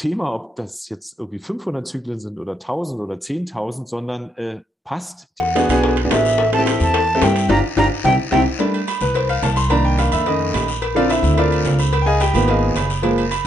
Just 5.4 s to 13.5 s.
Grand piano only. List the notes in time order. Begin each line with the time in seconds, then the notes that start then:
5.56 B3 D4 F#4 G#4
5.70 B3 D4 F#4 G#4
6.05 B3 D4 F#4 G#4
6.52 C4 E4 G4 A4
6.59 C4 E4 G4 A4
7.15 C4 E4 G4 A4
7.21 C4 E4 G4 C5
7.49 D4 F4 G4
7.77 D4 F4 G4
8.05 C4 E4 G4
8.31 C4 E4 G4
8.59 G3 A3 D4
9.02 B4
9.16 C5
9.29 F5
9.43 A5
9.57 C6
9.70 D#3 A#3 D4 A#5
9.85 G5
9.99 F5
10.13 E5
10.26 D#3 A3 C#4 D#5
10.95 D3 C4 F4 A4 A#4 D5 F5
11.10 E4 E5
11.34 E5
11.38 F4 A#4 D5 F5
12.02 G5
12.06 G#4 D#5 F5 G#5
12.21 G4 G5
12.34 D#3 F3 A#3 B3
12.49 G#4 D#5 F5 G#5
13.02 F3 G#3 A#3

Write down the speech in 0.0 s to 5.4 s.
Thema, ob das jetzt irgendwie 500 Zyklen sind oder 1000 oder 10.000, sondern äh, passt